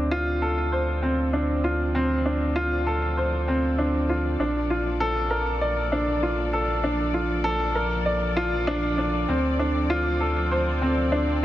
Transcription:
0.00 4.36 D2 medium
0.00 11.45 F3 medium
0.00 6.35 C4 medium
0.00 1.33 D4 medium
0.11 0.40 F4 medium
0.42 0.71 A4 medium
0.72 0.89 C5 medium
0.78 11.45 A4 medium
0.78 11.45 D5 medium
1.02 1.32 C4 medium
1.33 1.62 D4 medium
1.64 1.81 F4 medium
1.95 2.12 C4 medium
2.26 2.54 D4 medium
2.56 2.85 F4 medium
2.87 3.15 A4 medium
3.17 3.34 C5 medium
3.48 3.77 C4 medium
3.78 4.07 D4 medium
4.09 4.26 F4 medium
4.39 9.26 A#1 medium
4.39 4.57 D4 medium
4.70 9.29 A#3 medium
4.70 4.99 F4 medium
5.00 5.29 A4 medium
5.30 5.60 A#4 medium
5.61 5.79 D5 medium
5.92 6.21 D4 medium
6.23 6.52 F4 medium
6.53 6.71 A4 medium
6.84 7.01 D4 medium
7.14 7.43 F4 medium
7.44 7.74 A4 loud
7.75 8.05 A#4 medium
8.06 8.24 D5 medium
8.37 8.66 F4 loud
8.67 8.96 D4 medium
8.98 9.27 D4 medium
9.29 11.45 D2 medium
9.29 9.46 C4 medium
9.59 9.89 D4 medium
9.73 11.45 C4 medium
9.90 10.19 F4 medium
10.21 10.50 A4 medium
10.51 10.69 C5 medium
10.82 11.11 C4 medium
11.12 11.41 D4 medium

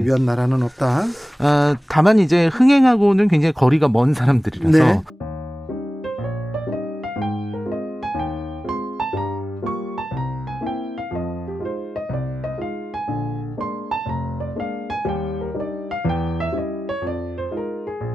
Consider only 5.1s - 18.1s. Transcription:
5.20 5.63 D#2 medium
5.69 6.03 G3 medium
5.69 6.04 C#4 soft
5.69 6.04 D#4 medium
6.04 6.19 C5 medium
6.18 6.61 A#1 medium
6.24 6.53 C#5 medium
6.54 6.68 D5 medium
6.67 7.02 G3 medium
6.67 7.02 C#4 soft
6.67 7.02 D#4 medium
6.72 7.02 D#5 medium
7.03 7.18 F5 medium
7.16 7.59 G#2 medium
7.22 7.51 G5 medium
7.54 7.67 A#4 medium
7.65 8.00 G#3 medium
7.65 8.00 C4 medium
7.65 8.00 F4 medium
7.72 8.01 D#5 medium
8.03 8.16 G#5 loud
8.14 8.57 D#2 medium
8.14 8.57 D#3 medium
8.19 8.63 G5 medium
8.64 8.99 G#3 medium
8.64 8.99 C4 soft
8.64 8.99 F4 medium
8.69 8.98 C6 loud
9.00 9.14 A5 loud
9.13 9.56 G2 medium
9.13 9.56 G3 medium
9.13 9.36 A#5 loud
9.62 9.97 G3 medium
9.62 9.97 A#3 medium
9.62 9.97 F4 medium
9.66 9.96 C#6 medium
9.98 10.12 A5 medium
10.11 10.54 C2 medium
10.17 10.46 A#5 medium
10.47 10.62 G#5 medium
10.61 10.95 A#3 medium
10.61 10.96 C4 soft
10.61 10.96 E4 medium
10.66 10.96 G5 medium
10.98 11.11 F5 medium
11.11 11.53 F2 medium
11.11 11.53 F3 medium
11.15 11.45 D#5 medium
11.47 11.61 G4 medium
11.59 11.94 G#3 medium
11.59 11.94 D#4 soft
11.59 11.94 F4 medium
11.65 11.94 C5 medium
11.96 12.10 D#5 loud
12.09 12.52 C2 medium
12.13 12.43 D5 medium
12.44 12.58 D#5 medium
12.58 12.92 G#3 medium
12.58 12.92 D#4 soft
12.58 12.93 F4 medium
12.58 12.92 F5 medium
12.94 13.38 G#5 loud
13.08 13.50 A#1 medium
13.08 13.51 D3 medium
13.57 13.91 G#3 medium
13.57 13.92 A#3 medium
13.57 13.92 D4 medium
13.57 13.91 C6 loud
13.91 14.06 A5 loud
14.06 14.48 F1 medium
14.06 14.39 A#5 medium
14.40 14.55 D5 medium
14.56 14.90 G#3 medium
14.56 14.90 A#3 soft
14.56 14.90 D4 medium
14.60 14.89 F5 medium
14.90 15.05 G#5 loud
15.05 15.47 D#2 medium
15.05 15.47 G3 medium
15.05 15.39 G5 medium
15.41 15.55 A#4 medium
15.55 15.89 G3 medium
15.55 15.89 D4 medium
15.55 15.89 D#4 medium
15.60 15.89 D5 medium
15.91 16.05 F5 loud
16.04 16.47 E2 medium
16.04 16.46 E3 medium
16.09 16.38 G5 loud
16.40 16.54 E5 loud
16.53 16.87 G3 medium
16.53 16.87 C#4 medium
16.53 16.87 E4 medium
16.58 16.87 D#5 medium
16.89 17.03 C#5 loud
17.02 17.44 F2 medium
17.07 17.36 D5 medium
17.38 17.52 C5 medium
17.51 17.86 G#3 medium
17.51 17.86 D#4 medium
17.51 17.86 F4 medium
17.57 17.86 A#4 medium
17.87 18.15 G#4 medium
18.01 18.15 A#1 medium

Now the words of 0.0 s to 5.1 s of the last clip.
위한 나라는 없다. 아, 다만 이제 흥행하고는 굉장히 거리가 먼 사람들이라서 네.